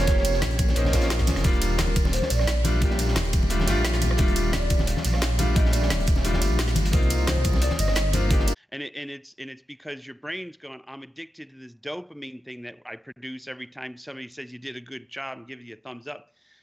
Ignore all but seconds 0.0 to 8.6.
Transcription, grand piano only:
Already playing: A#3 C4 C#4 F4
0.06 A#3 C#4 G4
0.76 A#3 C4 C#4 D#4
0.92 A#3 C4 C#4 F4
1.43 G3 A#3 D4 F4
2.64 G3 A3 D4 F4
2.80 G3 A#3 D4 G4
3.50 G3 A3 D4 F4
3.66 G3 A3 D4 F4
4.17 G3 A3 D4 F4
5.38 G3 A3 D4 F4
5.54 G3 A3 D4 G4
6.24 G3 A3 D4 F4
6.92 A#3 C4 D#4 F4
8.13 A#3 D4 D#4 F4
8.29 A#3 D4 D#4 G4

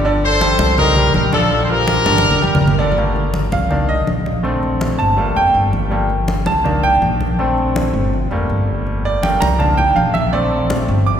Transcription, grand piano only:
0.05 D3 D4 D5
0.41 G3 G4 A4
0.78 D#3 D#4 D#5
0.97 G3 G4 A#4
1.15 G3 G4 A#4
1.33 D3 D4 D5
1.69 F3 F4 A#4
2.06 D3 D4 D5
2.42 G3 G4 A#4
2.78 D3 D4 D5
2.97 G3 A3 A#3
3.53 F5
3.70 D#3 A#3 D4
3.89 D#5
4.43 D3 A3 C4
4.99 A5
5.17 G3 A3 A#3
5.36 G5
5.91 G3 A3 A#3
6.47 A5
6.64 D#3 A#3 D4
6.83 G5
7.39 D3 A3 C4
8.31 G3 A3 A#3
9.05 D5
9.23 G3 A3 A#3 G5
9.40 A#5
9.59 D#3 A#3 D4 A5
9.77 G5
9.96 F5
10.14 E5
10.32 D3 A3 C4 D5
11.06 D6

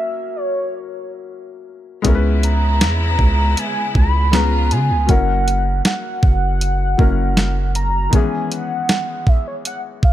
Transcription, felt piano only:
Already playing: F#3 A#3 C#4 E4 A#4
2.02 G#3 B3 C#4
2.07 E4 A#4
2.15 B4
4.31 G#3 B3 C#4 F4 B4
5.06 F#3 A#3 C#4
5.10 E4 A#4
6.97 F#3 A#3 C#4 E4 A#4
8.10 D#3 G#3 B3
8.14 E3 C#4 G#4

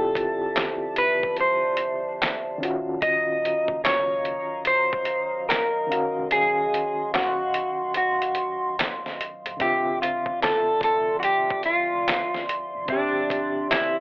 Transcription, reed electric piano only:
Already playing: D3 C4 E4 F4 G4
2.58 D#3 C#4
2.62 F4 F#4
5.87 D#3 C#4
5.91 F#4 F5
9.57 D3 C4
9.61 F4 E5
12.86 D3 C4
12.90 G4 E5

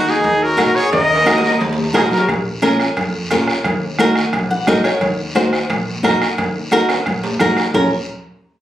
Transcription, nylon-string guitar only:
Already playing: D#4 F#4 A#4
0.57 D#4 F#4 A#4
1.26 D#4 F#4 A#4
1.93 D#4 F#4 A#4
2.62 C#4 F4 A#4
3.31 C#4 F4 A#4
3.99 D#4 F#4 A#4
4.51 F#5
4.67 D#4 F#4 A#4 D#5
4.85 C#5
5.35 D#4 F#4 C5
6.03 D#4 F#4 A#4
6.71 D#4 F#4 A#4
7.40 D#4 F#4 A#4
7.74 C#4 F4 A#4

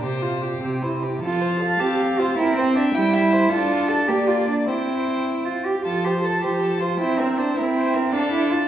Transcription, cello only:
0.01 C3
0.62 C3
1.22 F4
1.60 A4
1.79 G4
2.19 F4
2.37 E4
2.57 C4
2.75 D4
2.94 E4
3.51 F4
3.88 A4
4.08 G4
4.27 F4
4.47 D4
4.66 E4
5.45 F4
5.65 G4
5.86 F4
6.05 G4
6.24 A4
6.43 G4
6.81 F4
7.00 E4
7.19 C4
7.38 D4
7.56 E4
7.94 C4
8.13 D4
8.32 E4
8.52 F4

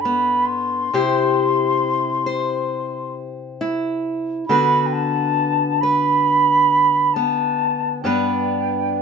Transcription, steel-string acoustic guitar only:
Already playing: G2 D4 A4
0.05 B3
0.93 C3 E4 G4 C5
2.26 C5
3.61 E4
4.49 D3 B3 F#4 B4
5.83 B4
7.16 B3
8.04 G2 B3 D4 B4

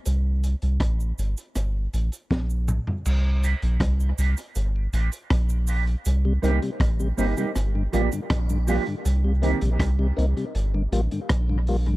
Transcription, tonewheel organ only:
3.25 C3 G3
3.43 A#3 C4 D#4
3.63 G3
4.01 G3
4.18 A#3 C4 D#4
4.39 C3 G3
4.76 G2 D3
4.94 G3 A#3 F4
5.13 G2 D3
5.50 G2 D3
5.68 G3 A#3 F4
5.87 G2 D3
6.25 C3 G3
6.43 A#3 C4 D#4
6.62 C3 G3
7.00 C3 G3
7.18 A#3 C4 D#4
7.37 C3 G3
7.75 G2 D3
7.93 G3 A#3 F4
8.13 G2 D3
8.50 G2 D3
8.68 G3 A#3 F4
8.87 G2 D3
9.24 C3 G3
9.42 A#3 C4 D#4
9.62 C3 G3
9.99 C3 G3
10.17 A#3 C4 D#4
10.37 C3 G3
10.74 G2 D3
10.92 G3 A#3 F4
11.12 G2 D3
11.49 G2 D3
11.69 G3 A#3 F4
11.87 G2 D3

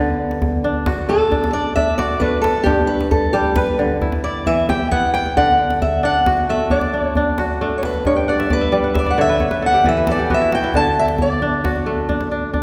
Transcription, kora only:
Already playing: D3 B3 E4 G4
0.64 D4
0.87 F#4
1.09 A3
1.31 D4
1.54 D4
1.76 D4
1.99 F#4
2.21 A3 D4
2.66 G2
3.34 G3
3.57 B4
3.79 D3
4.02 E4
4.24 E4
4.47 E3
4.69 G4
4.92 B3 E4
5.37 D3
6.03 D4
6.26 F#4
6.49 A3
6.71 D4
6.94 D4
7.17 D4
7.39 F#4
7.61 A3 D4
8.06 G2
8.16 G5
8.28 F#5
8.40 E5
8.50 D5
8.61 E5
8.72 G3 D5
8.84 F#5
8.94 E5
9.06 D5
9.18 D3 C#5
9.29 B4
9.40 C#5
9.51 B4
9.62 A4
9.74 G4
9.85 E3 A4
9.97 B4
10.08 A4
10.19 G4
10.30 B3 F#4
10.42 E4
10.53 F#4
10.64 E4
10.75 D3
11.42 D4
11.64 F#4
11.86 A3
12.09 D4
12.31 D4
12.53 D4

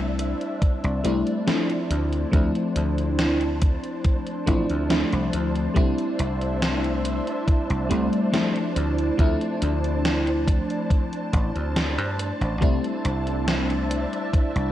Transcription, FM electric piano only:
Already playing: G3 A3 C4 D4 E4
1.04 G3 A3 C4 D4 E4
1.47 F3 A3 C4 D4 E4
2.31 F3 A3 C4 D4 E4
4.46 F3 A3 C4 D4 E4
4.89 F3 A3 C4 D4 E4
5.74 G3 A3 C4 D4 E4
7.89 G3 A3 C4 D4 E4
8.32 F3 A3 C4 D4 E4
9.17 F3 A3 C4 D4 E4
12.61 G3 A3 C4 D4 E4

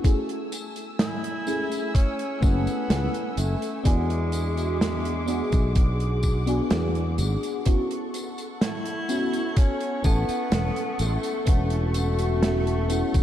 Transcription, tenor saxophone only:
1.00 E4
1.95 C#4
2.42 B3
3.37 A3
3.85 G#3
8.62 E4
9.57 C#4
10.05 B3
11.00 A3
11.07 G#3
11.14 A3
11.48 A3

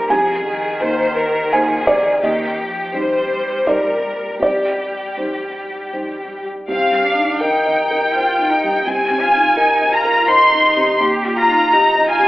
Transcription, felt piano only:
Already playing: A#3 D#4 C5 A#5 C6
0.10 C2 G#5
0.80 A#3 D#4 C5
1.52 A#3 D#4 C5 G#5
1.87 D5
2.23 D#2 D#5
2.93 G3 D#4 C5
3.65 G3 D#4 C5 D5
4.40 C2 D5
5.17 G3 D#4 C5
5.92 G3 D#4 C5
6.68 C2
6.92 G2
7.17 D#4
7.41 A#4
7.66 D#5
7.91 A#4
8.15 C5
8.39 D#4
8.64 G2
8.87 C2
9.11 C3
9.34 D#4
9.57 A#4
9.82 D#5
10.05 A#4
10.27 C5
10.52 D#4
10.77 C3
11.00 D#2
11.26 A#2
11.48 D#4
11.72 G4
11.95 D#5
12.19 G4

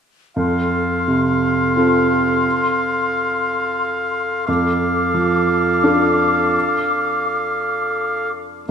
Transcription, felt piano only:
0.36 F2
1.08 C3
1.76 C4 F4 A4
4.48 F2
5.14 F3
5.84 D4 F4 A4

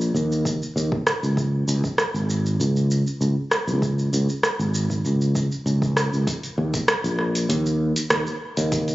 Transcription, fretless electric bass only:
Already playing: A#1
0.14 D#2
0.76 D#2
1.23 C#2
1.68 C#2
2.14 G#1
2.60 C#2
3.21 C#2
3.67 C#2
4.13 C#2
4.59 G#1
5.05 C#2
5.66 C#2
6.12 C#2
6.58 D#2
7.04 A#1
7.49 D#2
8.11 D#2
8.57 D#2

